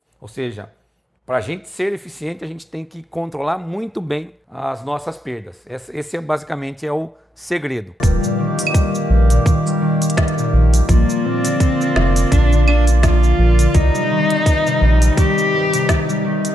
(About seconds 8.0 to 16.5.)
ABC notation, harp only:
X:1
M:4/4
L:1/16
Q:"Swing 16ths" 1/4=84
K:Bb
V:1 name="Harp" clef=bass
G,, B,, E, G, E,2 G,, B,, E, G, E,2 G,, B,, E, G, | F,2 B,, D, D, B, F,2 B,, D, D, B, F,2 B,, D, | C, G, E,2 G,, C, C, G, E,2 G,, C, C, G, E,2 |]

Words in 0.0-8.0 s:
Ou seja, para a gente ser eficiente, a gente tem que controlar muito bem as nossas perdas. Esse é basicamente é o segredo.